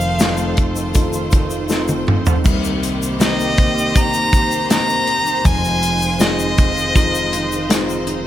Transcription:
0.00 2.41 F1 medium
0.00 2.41 F2 medium
0.00 5.41 D#3 medium
0.00 2.45 F3 medium
0.00 2.42 A3 medium
0.00 0.19 D#4 medium
0.00 2.42 F4 medium
0.00 2.41 C5 medium
0.00 0.96 F5 medium
0.00 shaker soft
0.19 0.93 A3 medium
0.19 1.69 C4 medium
0.19 1.32 D#4 medium
0.19 0.93 D#4 soft
0.19 0.93 F4 medium
0.19 2.52 A4 medium
0.19 snare loud
0.19 closed hi-hat medium
0.19 shaker medium
0.37 shaker soft
0.57 kick medium
0.57 closed hi-hat medium
0.76 shaker medium
0.94 1.67 A3 medium
0.94 1.67 D#4 soft
0.94 1.68 F4 medium
0.94 kick medium
0.94 closed hi-hat medium
0.94 shaker medium
1.13 shaker medium
1.31 2.06 D#4 medium
1.31 kick medium
1.31 closed hi-hat medium
1.31 shaker soft
1.50 shaker soft
1.69 2.42 A3 soft
1.69 3.18 C4 medium
1.69 2.43 D#4 soft
1.69 2.43 F4 medium
1.69 snare medium
1.69 shaker medium
1.88 high tom medium
1.88 shaker soft
2.06 3.19 D#4 medium
2.06 mid tom medium
2.26 floor tom medium
2.26 shaker soft
2.44 5.40 C2 medium
2.44 5.44 C3 medium
2.44 5.42 A#3 medium
2.44 5.42 G4 medium
2.44 8.26 C5 medium
2.44 kick loud
2.44 crash medium
2.44 shaker medium
2.64 shaker soft
2.83 closed hi-hat medium
2.83 shaker soft
3.02 shaker medium
3.19 4.68 A#3 medium
3.19 3.92 A#3 soft
3.19 3.93 C4 soft
3.19 4.31 D#4 soft
3.19 3.93 D#4 medium
3.19 5.52 G4 medium
3.19 3.99 D#5 medium
3.19 snare loud
3.19 closed hi-hat medium
3.19 shaker medium
3.40 shaker soft
3.58 kick medium
3.58 closed hi-hat medium
3.78 shaker soft
3.95 4.68 A#3 soft
3.95 4.68 C4 soft
3.95 4.68 D#4 medium
3.95 4.70 A#5 loud
3.95 kick medium
3.95 closed hi-hat medium
3.95 shaker medium
4.14 shaker medium
4.32 5.07 D#4 medium
4.32 kick medium
4.32 closed hi-hat medium
4.32 shaker soft
4.51 shaker medium
4.69 5.52 A#3 medium
4.69 5.43 A#3 soft
4.69 5.43 C4 soft
4.69 5.44 D#4 medium
4.69 5.47 A#5 loud
4.69 snare loud
4.69 closed hi-hat medium
4.69 shaker medium
4.89 shaker soft
5.07 6.20 D#4 medium
5.07 closed hi-hat medium
5.26 shaker soft
5.44 8.26 F1 medium
5.44 8.26 F2 medium
5.44 8.26 D#3 medium
5.44 8.26 F3 medium
5.44 8.26 G#3 medium
5.44 8.26 F4 medium
5.44 6.22 G#5 medium
5.44 kick medium
5.44 closed hi-hat medium
5.44 shaker medium
5.64 shaker soft
5.83 closed hi-hat medium
5.83 shaker soft
6.02 shaker medium
6.19 6.92 G#3 soft
6.19 7.69 C4 medium
6.19 6.93 D#4 soft
6.19 7.32 D#4 medium
6.19 6.93 F4 medium
6.19 8.26 G#4 medium
6.19 8.08 D#5 medium
6.19 snare loud
6.19 closed hi-hat medium
6.19 shaker medium
6.39 shaker soft
6.58 kick medium
6.58 closed hi-hat medium
6.78 shaker soft
6.95 7.68 G#3 soft
6.95 7.68 D#4 soft
6.95 7.68 F4 medium
6.95 kick medium
6.95 closed hi-hat medium
6.95 shaker medium
7.14 shaker medium
7.32 8.06 D#4 medium
7.32 closed hi-hat medium
7.32 shaker soft
7.52 shaker soft
7.69 8.26 G#3 soft
7.69 8.26 C4 medium
7.69 8.26 D#4 soft
7.69 8.26 F4 medium
7.69 snare loud
7.69 closed hi-hat medium
7.69 shaker medium
7.89 shaker soft
8.07 8.26 D#4 medium
8.07 closed hi-hat medium

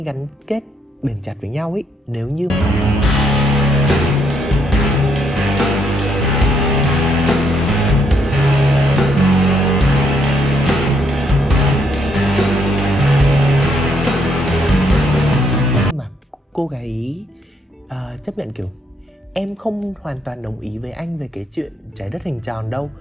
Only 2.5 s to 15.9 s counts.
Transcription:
2.50 2.60 F#2 loud
2.60 3.00 G#1 medium
2.60 3.02 G#2 loud
2.60 floor tom loud
2.82 floor tom medium
3.03 3.84 C#1 medium
3.03 3.87 C#2 loud
3.03 kick loud
3.03 crash loud
3.45 ride medium
3.87 4.07 E1 loud
3.87 4.08 E2 loud
3.87 snare loud
3.87 ride loud
4.09 4.49 C#1 medium
4.09 4.43 C#2 medium
4.30 ride medium
4.51 4.71 C#1 medium
4.51 4.71 C#2 medium
4.51 kick medium
4.72 4.92 C#1 loud
4.72 4.92 C#2 loud
4.72 kick loud
4.72 ride loud
4.93 5.33 C#1 medium
4.93 5.27 C#2 medium
5.16 ride medium
5.36 6.17 G1 loud
5.36 6.20 G2 loud
5.57 snare loud
5.57 ride loud
5.99 ride medium
6.21 6.80 C#1 loud
6.21 6.83 C#2 loud
6.42 kick loud
6.42 ride loud
6.83 7.65 E1 loud
6.83 7.68 E2 loud
6.83 ride medium
7.26 snare loud
7.26 ride loud
7.69 7.89 G#1 medium
7.69 7.89 G#2 loud
7.69 ride medium
7.90 8.30 C#1 medium
7.90 8.24 C#2 medium
7.90 kick medium
8.11 kick loud
8.11 ride loud
8.32 8.92 C#1 medium
8.32 8.95 C#2 loud
8.54 ride medium
8.96 9.16 C#1 medium
8.96 9.17 C#2 medium
8.96 snare loud
8.96 ride loud
9.17 9.77 F#1 loud
9.17 9.80 F#2 loud
9.39 ride medium
9.81 10.62 C#1 medium
9.81 10.65 C#2 loud
9.81 kick loud
9.81 ride medium
10.24 ride medium
10.65 10.85 E1 loud
10.65 10.86 E2 loud
10.65 snare loud
10.65 ride loud
10.87 11.26 C#1 medium
10.87 11.22 C#2 medium
11.09 ride medium
11.29 11.49 C#1 medium
11.29 11.50 C#2 medium
11.29 kick medium
11.50 11.70 C#1 loud
11.50 11.71 C#2 loud
11.50 kick loud
11.50 ride loud
11.71 12.11 C#1 medium
11.71 12.07 C#2 medium
11.93 ride medium
12.14 12.95 G1 loud
12.14 12.98 G2 loud
12.36 snare loud
12.36 ride loud
12.78 ride medium
12.99 13.59 C#1 loud
12.99 13.64 C#2 loud
13.20 kick loud
13.20 ride loud
13.62 14.43 E1 loud
13.62 14.47 E2 loud
13.62 ride medium
14.04 snare loud
14.04 ride loud
14.48 14.68 E1 medium
14.48 14.68 E2 loud
14.48 ride medium
14.69 14.89 F#1 loud
14.69 14.89 F#2 loud
14.69 kick medium
14.90 15.30 D1 loud
14.90 15.32 D2 loud
14.90 kick loud
14.90 snare medium
15.14 snare medium
15.32 15.72 B1 loud
15.32 15.74 B2 loud
15.32 high tom medium
15.53 high tom medium
15.74 15.91 F#1 medium
15.74 15.91 F#2 loud
15.74 mid tom medium

